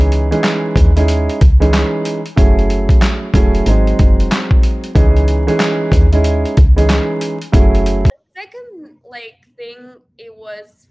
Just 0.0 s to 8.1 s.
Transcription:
Already playing: fm bass C#2, grand piano E3 G#3 C#4 D#4 G#4
0.01 closed hi-hat
0.12 closed hi-hat
0.31 grand piano E3 G#3 C#4 D#4 G#4, closed hi-hat
0.44 snare, clap, closed hi-hat
0.76 fm bass D#2, kick, closed hi-hat
0.96 grand piano G#3 C#4 D#4 E4 G#4, closed hi-hat
1.08 closed hi-hat
1.29 closed hi-hat
1.41 fm bass C#2, kick, closed hi-hat
1.60 grand piano E3 G#3 C#4 D#4 G#4, closed hi-hat
1.74 snare, clap, closed hi-hat
2.05 closed hi-hat
2.26 closed hi-hat
2.36 fm bass F#1, grand piano F#3 A3 C#4 E4 G#4, kick, closed hi-hat
2.59 closed hi-hat
2.70 closed hi-hat
2.89 kick, closed hi-hat
3.02 snare, clap, closed hi-hat
3.34 fm bass E1, grand piano F#3 A3 C#4 E4 G#4, kick, closed hi-hat
3.55 closed hi-hat
3.66 fm bass G#1, grand piano F#3 G#3 C4 D#4 G#4, closed hi-hat
3.87 closed hi-hat
3.99 fm bass F#1, kick, closed hi-hat
4.20 closed hi-hat
4.32 snare, clap, closed hi-hat
4.51 kick
4.63 closed hi-hat
4.84 closed hi-hat
4.95 fm bass C#2, grand piano E3 G#3 C#4 D#4 G#4, kick, closed hi-hat
5.17 closed hi-hat
5.28 closed hi-hat
5.47 grand piano E3 G#3 C#4 D#4 G#4, closed hi-hat
5.60 snare, clap, closed hi-hat
5.92 fm bass D#2, kick, closed hi-hat
6.12 grand piano G#3 C#4 D#4 E4 G#4, closed hi-hat
6.24 closed hi-hat
6.45 closed hi-hat
6.57 fm bass C#2, kick, closed hi-hat
6.76 grand piano E3 G#3 C#4 D#4 G#4, closed hi-hat
6.89 snare, clap, closed hi-hat
7.21 closed hi-hat
7.42 closed hi-hat
7.52 fm bass F#1, grand piano F#3 A3 C#4 E4 G#4, kick, closed hi-hat
7.75 closed hi-hat
7.86 closed hi-hat
8.05 kick, closed hi-hat

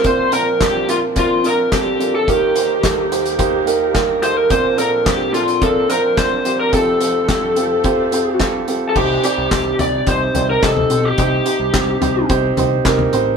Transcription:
Already playing: string section F3 C4
0.04 grand piano A#1 A#2 C4 D4 F4 A#4, string section A#2 D4 A#4, lead electric guitar C5, kick, closed hi-hat
0.32 grand piano C4 D4 F4 A#4, lead electric guitar A#4, closed hi-hat
0.61 grand piano C4 D4 F4 A#4, lead electric guitar G4, kick, snare, clap, closed hi-hat
0.88 grand piano C4 D4 F4 A#4, lead electric guitar F4, closed hi-hat
1.15 grand piano C4 D4 F4 A#4, lead electric guitar F4, kick, closed hi-hat
1.43 grand piano C4 D4 F4 A#4, lead electric guitar A#4, closed hi-hat
1.71 grand piano C4 D4 F4 A4, lead electric guitar G4, kick, snare, clap, closed hi-hat
1.99 grand piano C4 D4 F4 A4, closed hi-hat
2.15 lead electric guitar A4
2.27 string section D#2 D#3 A#3 G4, grand piano D#2 D#3 A#3 D#4 G4 A#4, lead electric guitar G4, kick, closed hi-hat
2.56 grand piano A#3 D#4 G4 C5, closed hi-hat
2.83 grand piano A#3 D#4 G4 A4, kick, snare, clap, closed hi-hat
3.11 grand piano A#3 D#4 G4 C5, closed hi-hat
3.25 closed hi-hat
3.38 grand piano A#3 D#4 G4 C5, kick, closed hi-hat
3.66 grand piano A#3 D#4 G4 A#4, closed hi-hat
3.93 grand piano A#3 D#4 G4 A#4, kick, snare, clap, closed hi-hat
4.22 grand piano A#3 D#4 G4 A4, lead electric guitar C5, closed hi-hat
4.37 lead electric guitar A#4
4.50 grand piano A#1 A#2 C4 D4 F4 A#4, string section A#2 F3 C4 D4, lead electric guitar C5, kick, closed hi-hat
4.78 grand piano C4 D4 F4 A4, lead electric guitar A#4, closed hi-hat
5.05 grand piano C4 D4 F4 C5, lead electric guitar G4, kick, snare, clap, closed hi-hat
5.33 grand piano C4 D4 F4 A4, lead electric guitar F4, closed hi-hat
5.48 closed hi-hat
5.61 grand piano C4 D4 F4 A#4, lead electric guitar A4, kick, closed hi-hat
5.89 grand piano C4 D4 F4 C5, lead electric guitar A#4, closed hi-hat
6.17 grand piano C4 D4 F4 A#4, lead electric guitar C5, kick, snare, clap, closed hi-hat
6.45 grand piano C4 D4 F4 G4, closed hi-hat
6.60 lead electric guitar A#4
6.73 grand piano F1 F2 C4 F4 G4 A4, string section F2 G4 A4, lead electric guitar A4, kick, closed hi-hat
7.00 grand piano C4 F4 G4 A4, closed hi-hat
7.29 grand piano C4 F4 G4 A4, kick, snare, clap, closed hi-hat
7.56 grand piano C4 F4 G4 A4, closed hi-hat
7.84 grand piano C4 F4 G4 C5, kick, closed hi-hat
8.12 grand piano C4 F4 G4 C5, closed hi-hat
8.40 grand piano C4 F4 G4 A4, kick, snare, clap, closed hi-hat
8.68 grand piano C4 F4 G4 A4, closed hi-hat
8.89 lead electric guitar A4
8.95 analog synth bass C2, grand piano C3 C4 D#4 G4 C5, lead electric guitar G4, kick, crash
9.23 grand piano C4 D#4 G4 D5, lead electric guitar G4, closed hi-hat
9.38 analog synth bass C2
9.51 analog synth bass C2, grand piano C4 D#4 G4 C5, kick, snare, clap, closed hi-hat
9.79 analog synth bass C2, grand piano C4 D#4 G4 C5, lead electric guitar D5, closed hi-hat, floor tom
10.07 analog synth bass C2, grand piano C4 D#4 G4 C5, lead electric guitar C5, kick, closed hi-hat
10.34 analog synth bass C2, grand piano C4 D#4 G4 D5, closed hi-hat, floor tom
10.50 lead electric guitar A#4
10.63 analog synth bass C2, grand piano C4 D#4 G4 D#5, lead electric guitar A4, kick, snare, clap, closed hi-hat
10.77 floor tom
10.90 analog synth bass B1, grand piano C4 D#4 G4 C5, closed hi-hat
11.05 lead electric guitar G4
11.18 analog synth bass C2, grand piano C3 C4 D#4 G4 C5, lead electric guitar G4, kick, closed hi-hat
11.45 grand piano C4 D#4 G4 C5, closed hi-hat
11.60 analog synth bass C2
11.74 analog synth bass C2, grand piano C4 D#4 G4 C5, kick, snare, clap, closed hi-hat
12.01 analog synth bass C2, grand piano C4 D#4 G4 C5, closed hi-hat, floor tom
12.29 analog synth bass C2, grand piano C4 D#4 G4 C5, kick, closed hi-hat
12.57 analog synth bass C2, grand piano C4 D#4 G4 C5, closed hi-hat, floor tom
12.85 analog synth bass C2, grand piano C4 D#4 G4 A#4, kick, snare, clap, closed hi-hat
12.99 floor tom
13.13 analog synth bass A1, grand piano C4 D#4 G4 C5, closed hi-hat

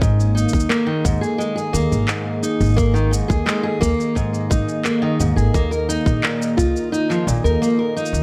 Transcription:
Already playing: analog synth pad D#3
0.01 upright bass G#1, steel-string acoustic guitar G#2, kick, shaker
0.11 analog synth pad A#3
0.20 shaker
0.35 steel-string acoustic guitar D#4, shaker
0.49 shaker
0.53 upright bass D#2, kick, shaker
0.60 shaker
0.69 steel-string acoustic guitar A#3, clap, shaker
0.77 analog synth pad G#4 D#5
0.86 steel-string acoustic guitar D#3
1.04 upright bass D#2, steel-string acoustic guitar G#2, kick, shaker
1.21 steel-string acoustic guitar G#4, shaker
1.38 steel-string acoustic guitar G#3, shaker
1.56 steel-string acoustic guitar G#4, shaker
1.73 upright bass D#2, steel-string acoustic guitar A#3, shaker
1.92 upright bass G#1, shaker
2.08 steel-string acoustic guitar G#2, clap, shaker
2.43 steel-string acoustic guitar D#4, shaker
2.61 upright bass G#1, shaker
2.63 shaker
2.66 shaker
2.71 shaker
2.74 steel-string acoustic guitar A#3, shaker
2.77 kick, shaker
2.79 shaker
2.94 steel-string acoustic guitar D#3, shaker
3.11 steel-string acoustic guitar G#2, shaker
3.28 upright bass D#2, steel-string acoustic guitar G#4, kick, shaker
3.46 steel-string acoustic guitar G#3, clap, shaker
3.63 steel-string acoustic guitar G#4
3.81 upright bass D#2, steel-string acoustic guitar A#3, kick, shaker
4.00 shaker
4.15 steel-string acoustic guitar G#2, kick, shaker
4.34 shaker
4.50 upright bass G#1, steel-string acoustic guitar D#4, kick, shaker
4.69 shaker
4.85 steel-string acoustic guitar A#3, clap, shaker
5.02 steel-string acoustic guitar D#3
5.19 upright bass D#2, steel-string acoustic guitar G#2, shaker
5.36 upright bass G#1, steel-string acoustic guitar G#4, shaker
5.54 upright bass D#2, steel-string acoustic guitar A#3, kick, shaker
5.71 steel-string acoustic guitar A#4, shaker
5.89 steel-string acoustic guitar D#4, shaker
6.06 upright bass A#1, kick, shaker
6.23 steel-string acoustic guitar A#2, clap
6.40 analog synth pad F4, shaker
6.57 upright bass C#2, steel-string acoustic guitar F4, kick, shaker
6.76 shaker
6.92 steel-string acoustic guitar D#4, shaker
7.10 steel-string acoustic guitar F3, clap, shaker
7.27 upright bass A#1, steel-string acoustic guitar A#2, shaker
7.44 upright bass D#2, steel-string acoustic guitar A#4, shaker
7.62 steel-string acoustic guitar A#3, shaker
7.79 steel-string acoustic guitar A#4
7.96 steel-string acoustic guitar D#4, shaker
8.06 shaker
8.13 upright bass D#2, shaker

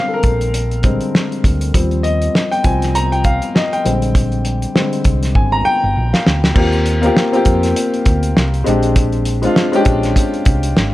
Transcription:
Already playing: grand piano D3 G3 G#3 C4 F5 G5
0.09 grand piano A4
0.14 grand piano A#4
0.23 fingered electric bass A#1, kick, closed hi-hat
0.41 closed hi-hat
0.54 closed hi-hat
0.71 closed hi-hat
0.83 grand piano D3 G3 G#3 C4, kick, closed hi-hat
1.01 closed hi-hat
1.15 snare
1.32 closed hi-hat
1.44 fingered electric bass D2, kick, closed hi-hat
1.61 closed hi-hat
1.74 fingered electric bass D#2, grand piano F3 G3 C4, kick, closed hi-hat
1.91 closed hi-hat
2.03 grand piano D#5, closed hi-hat
2.22 closed hi-hat
2.35 snare
2.51 grand piano G5, closed hi-hat
2.64 fingered electric bass C2, grand piano F3 G3 C4 G#5, kick, closed hi-hat
2.82 snare, closed hi-hat
2.95 grand piano A#5, closed hi-hat
3.12 grand piano G5, closed hi-hat
3.24 grand piano F5, kick, closed hi-hat
3.42 closed hi-hat
3.55 grand piano D#5, snare
3.73 grand piano G5, closed hi-hat
3.85 fingered electric bass A#1, grand piano D3 G3 G#3 C4, closed hi-hat
4.02 closed hi-hat
4.15 kick, closed hi-hat
4.32 closed hi-hat
4.45 closed hi-hat
4.62 closed hi-hat
4.75 grand piano D3 G3 G#3 C4, snare
4.93 closed hi-hat
5.04 fingered electric bass C2, kick, closed hi-hat
5.23 snare, closed hi-hat
5.35 fingered electric bass G#1, grand piano G#5, kick
5.52 grand piano A#5
5.65 grand piano G5
5.84 fingered electric bass G1
5.97 fingered electric bass A#1
6.13 grand piano F5, snare
6.27 fingered electric bass D2, snare
6.44 snare
6.54 fingered electric bass D#2, grand piano A#3 C4 F4 G4, kick, crash
6.72 closed hi-hat
6.86 closed hi-hat
7.02 grand piano A#3 C4 F4 G4, closed hi-hat
7.17 snare
7.32 grand piano A#3 C4 F4 G4, closed hi-hat
7.45 fingered electric bass F2, kick, closed hi-hat
7.63 snare, closed hi-hat
7.76 closed hi-hat
7.94 closed hi-hat
8.05 fingered electric bass D2, kick, closed hi-hat
8.23 closed hi-hat
8.37 fingered electric bass C2, snare
8.54 closed hi-hat
8.64 fingered electric bass A#1, grand piano G#3 C4 D4 G4, closed hi-hat
8.83 closed hi-hat
8.96 kick, closed hi-hat
9.12 closed hi-hat
9.25 closed hi-hat
9.42 grand piano G#3 C4 D4 F4, closed hi-hat
9.56 snare
9.72 grand piano G#3 C4 C#4 G4, closed hi-hat
9.81 grand piano D4
9.85 fingered electric bass A#1, kick, closed hi-hat
10.03 snare, closed hi-hat
10.16 kick, closed hi-hat
10.34 closed hi-hat
10.45 fingered electric bass C2, kick, closed hi-hat
10.63 closed hi-hat
10.77 fingered electric bass G#1, snare

